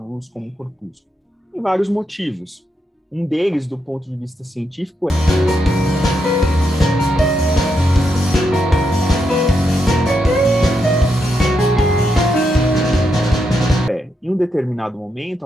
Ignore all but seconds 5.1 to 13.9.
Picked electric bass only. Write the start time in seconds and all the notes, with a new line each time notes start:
5.10 D#2
5.28 F2
5.48 D#2
5.66 A#1
5.85 C#2
6.42 D#2
6.62 D#2
6.81 A#1
7.00 C#2
7.38 D#2
7.57 D#2
7.75 F1
7.96 F#1
8.14 F#1
8.34 G#1
8.52 F#1
8.72 C#2
8.91 F#2
9.49 F#1
9.66 F#1
9.87 E1
10.05 G#1
10.44 A#1
10.63 A#1
10.82 A#1
11.02 B1
11.21 B1
11.40 C#2
11.59 B1
11.78 F#1
11.97 A#1
12.55 B1
12.74 B1
12.93 F#1
13.12 A#1
13.50 B1
13.70 B1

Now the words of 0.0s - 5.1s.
luz como um corpúsculo? Tem vários motivos. Um deles, do ponto de vista científico,